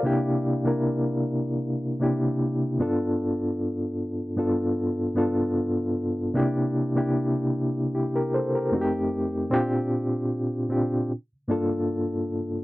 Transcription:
reed electric piano
Already playing: D5 F5
0.03 C3 A#3 D4 E4 G4
0.64 C3 A#3 D4 E4 A#4
2.00 C3 A#3 D4 E4 G4
2.79 G2 B3 D4 F4 A4
4.36 G2 B3 D4 F4 A4
5.15 G2 B3 D4 F4 A4
6.34 C3 A#3 D4 E4 G4
6.95 C3 A#3 D4 E4 G4
7.95 E4 G4
8.16 G4 A#4
8.34 A4 C5
8.55 G4 A#4
8.71 F2 A3 C4 D#4 F#4
8.81 G4
9.50 A#2 C4 D4 F4 G4
10.69 A#2 C4 D4 F4 G4
11.48 G2 A#3 D4 F4 A4

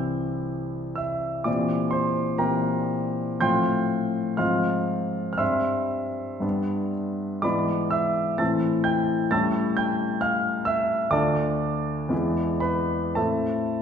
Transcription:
grand piano
Already playing: C2 E3 C4 G4 G5 E6 G6
0.96 E5 E6
1.44 A#2 E3 C4 G4 D5 D6
1.91 C5 C6
2.38 A#2 E3 C4 G4 A#4 G5 A#5
3.40 A2 F3 C4 F4 G5 C6 G6
4.37 G#2 F3 C4 F4 F5 C6 F6
5.33 F6
5.38 G2 G3 C4 E5 C6 E6
6.40 G2 G3 B3 D4
7.42 G#2 E3 B3 E4 D5 B5 D6
7.91 E5 E6
8.38 A2 E3 C4 E4 A5 E6 A6
8.84 G5 G6
9.31 A2 G3 C#4 E4 A5 E6 A6
9.77 G5 G6
10.21 F5 F6
10.65 E5 E6
11.11 D2 A3 D4 F4 D5 A5 D6
12.09 E2 G#3 B3 E4
12.60 B4 B5
13.15 A2 A3 C4 E4 A4 E5 A5

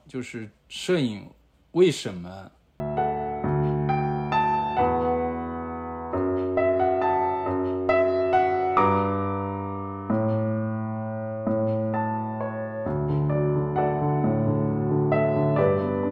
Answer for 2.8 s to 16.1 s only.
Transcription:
upright piano
Already playing: D2 E5
2.97 A4 F#5
3.44 D2
3.89 G5
4.32 A5
4.77 E2 B4 F#5
6.13 F#2
6.57 E5
6.80 F#5
7.01 A5
7.46 F#2
7.89 E5
8.33 F#5
8.77 G2 A#5 D6
10.10 A2
11.47 A2
11.94 A5
12.41 C#5
12.86 D2
13.10 D3
13.30 F#3 D5
13.56 D3
13.76 A3 A4 D5 F#5
14.01 D3
14.24 A2
14.47 D3
14.69 F#3
14.91 D3
15.12 A3 E5
15.36 D3
15.56 G2 G4 B4 D5
15.81 B3
16.03 D4

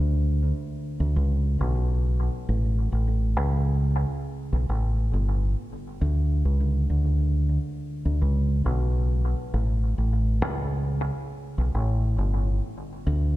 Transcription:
fingered electric bass
Already playing: D2
1.00 D2
1.16 C#2
1.61 B1
2.49 A1
2.92 A1
3.37 C#2
4.53 B1
4.69 A1
5.13 G1
6.01 D2
6.45 C#2
6.90 D2
8.05 D2
8.22 C#2
8.66 B1
9.54 A1
9.98 A1
10.42 C#2
11.58 B1
11.75 A1
12.18 G1
13.07 D2

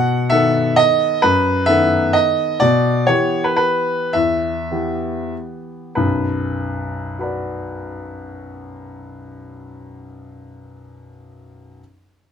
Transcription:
upright piano
Already playing: B2 F#5
0.30 D#3 B3 A4 E5
0.76 D#5
1.22 F#2 B4
1.66 D#3 B3 A4 E5
2.13 D#5
2.60 B2 D5
3.07 E3 B3 G4 C#5
3.44 B4
3.56 B4
4.13 E2 E5
4.71 E3 B3 G4
5.95 B1 F#2 B4
7.19 F#4 B4
7.23 D5

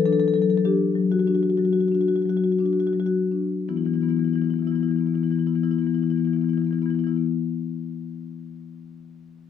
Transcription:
marimba
Already playing: E3
0.06 D4 A4
0.13 A4
0.20 A4
0.28 A4
0.34 F#3 A4
0.42 A4
0.50 A4
0.58 A4
0.65 D4 G4
0.95 F#3
1.12 F#4
1.19 F#4
1.27 D4 F#4
1.35 F#4
1.43 F#4
1.50 F#4
1.57 F#3 F#4
1.65 F#4
1.73 F#4
1.80 F#4
1.88 D4 F#4
1.95 F#4
2.01 F#4
2.08 F#4
2.16 F#4
2.22 F#3 F#4
2.29 F#4
2.37 F#4
2.44 F#4
2.52 F#4
2.59 D4 F#4
2.65 F#4
2.73 F#4
2.80 F#4
2.87 F#4
2.93 F#3 F#4
3.00 F#4
3.06 F#4
3.32 D4
3.68 E3 B3 E4
3.76 E3 B3 E4
3.85 E3 B3 E4
3.93 E3 B3 E4
4.01 E3 B3 E4
4.09 E3 B3 E4
4.16 E3 B3 E4
4.25 E3 B3 E4
4.33 E3 E4
4.38 B3 E4
4.44 E3 B3
4.50 E3 E4
4.56 B3 E4
4.62 E3 B3
4.67 E4
4.72 E3 B3 E4
4.80 E3 B3 E4
4.88 E3 B3 E4
4.96 E3 E4
5.01 B3
5.06 E3 B3 E4
5.14 E3 B3 E4
5.23 E3 B3 E4
5.31 E3 E4
5.36 E3 B3 E4
5.47 E3 B3 E4
5.55 E3 B3 E4
5.63 E3 B3 E4
5.71 E3 B3 E4
5.78 E3 B3 E4
5.87 E3 B3 E4
5.94 E3 E4
5.99 B3 E4
6.04 E3 B3
6.10 E3 E4
6.16 B3 E4
6.20 E3
6.25 E3 B3 E4
6.33 E3 B3 E4
6.41 E3 B3 E4
6.49 B3 E4
6.54 E3
6.58 E3 B3 E4
6.65 B3 E4
6.71 E3 B3 E4
6.79 E3 B3 E4
6.86 E3
6.90 B3 E4
6.95 E3 B3 E4
7.04 E3 E4
7.08 E3 B3
7.16 B3 E4

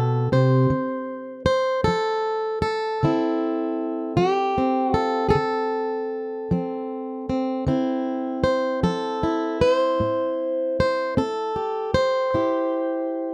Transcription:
steel-string acoustic guitar
Already playing: B2 G4 A4
0.32 C3 C5
0.70 D3
1.46 C5
1.84 F3 A4
2.62 A4
3.03 D3 C4 E4
4.17 F3 G4
4.58 C4
4.94 F4 A4
5.29 G#4 A4
5.35 D3
6.51 F3 C4
7.30 C4
7.67 D3 C4 E4
8.44 C5
8.83 F3 A4
9.23 E4
9.61 C5
10.00 A2
10.80 C5
11.17 C4 A4
11.56 G4
11.94 C5
12.34 A2 E4 G4

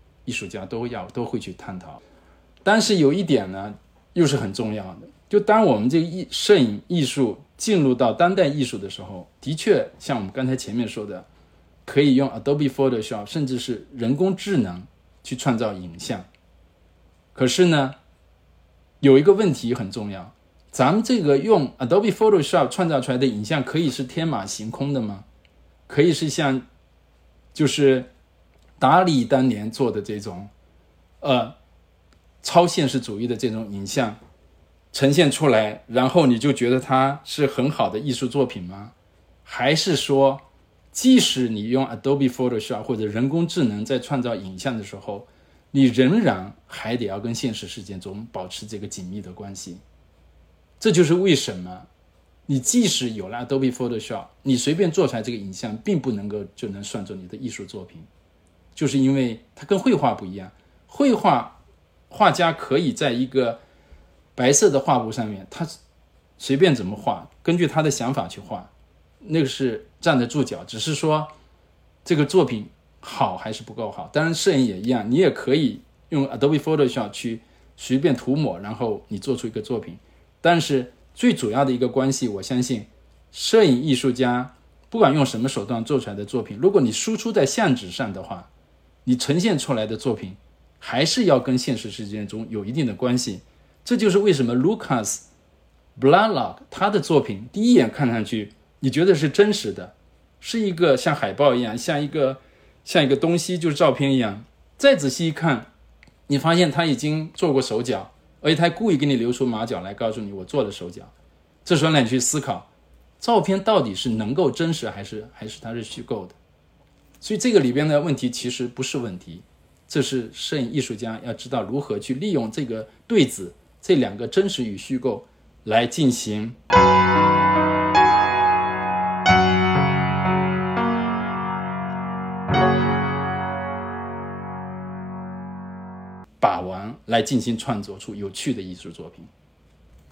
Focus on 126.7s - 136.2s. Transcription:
grand piano
126.73 F#2 B4
127.15 D#3
127.55 D#4
127.95 F#4 G#5
129.26 F#2 F#5
129.75 C#3
130.25 F#3
130.77 A#3
132.48 F#2 C#3
132.53 A#3 F#4 F#5
132.58 G#4 C#5

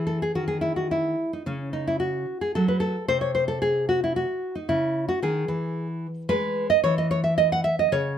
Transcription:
nylon-string guitar
Already playing: E3
0.07 A4
0.22 G#4
0.35 D#3 F#4
0.48 G#4
0.61 E4
0.76 F#4
0.91 E4
1.33 D#4
1.46 C#3 C#4
1.73 D#4
1.87 E4
2.00 F#4
2.41 G#4
2.55 F#3 A4
2.68 B4
2.80 A4
3.08 C3 C5
3.21 C#5
3.35 C5
3.48 A4
3.62 G#4
3.89 F#4
4.04 E4
4.16 F#4
4.55 D#4
4.69 C#3 E4
5.09 F#4
5.22 D#3 G#4
5.48 E3
6.29 G#3 B4
6.70 D#5
6.84 E3 C#5
6.98 D#5
7.11 C#5
7.24 E5
7.38 D#5
7.52 F#5
7.64 E5
7.79 D#5
7.92 C#3 C#5

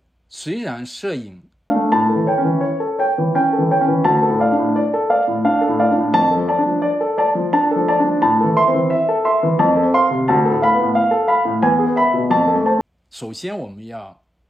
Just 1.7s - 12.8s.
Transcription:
grand piano
1.70 D4
1.75 A3
1.92 A2 A5
2.09 A4
2.15 E3
2.27 C#5 G5
2.38 C#4
2.45 E3
2.61 C#5
2.80 A4
2.99 C#5 G5
3.18 E3
3.35 C#4 G5
3.53 A4
3.58 E3
3.71 C#5 G5
3.81 C#4
3.88 E3
4.04 D2 A5
4.23 A4
4.29 A2
4.40 D5 F5
4.52 D4
4.57 A2
4.76 D5
4.94 A4
5.10 D5 F5
5.27 A2
5.45 D4 F5
5.61 A4
5.68 A2
5.79 D5 F5
5.91 D4
5.97 A2
6.14 F2 A5
6.31 A4
6.37 F3
6.48 D5 A5
6.58 D4
6.66 F3
6.82 D5
7.01 A4
7.18 D5 A5
7.35 F3
7.53 D4 A5
7.71 A4
7.76 F3
7.88 D5 A5
8.00 D4
8.04 F3
8.22 A2 A5
8.41 E3 A4
8.57 E5 C6
8.67 C4
8.74 E3
8.90 E5
9.09 A4
9.25 E5 C6
9.43 E3
9.59 F2 A5
9.77 A4
9.82 C4
9.94 F5 C6
10.10 C3
10.28 D2 A5
10.45 A4
10.50 A2
10.62 F5 B5
10.74 B3
10.80 A2
10.95 F5
11.11 A4
11.28 F5 B5
11.45 A2
11.62 E2 G#5
11.79 G#4
11.87 B3
11.96 E5 B5
12.14 B2
12.30 F2 A5
12.48 A4
12.54 A3
12.66 C5 A5
12.78 C4

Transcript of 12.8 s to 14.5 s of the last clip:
首先我们要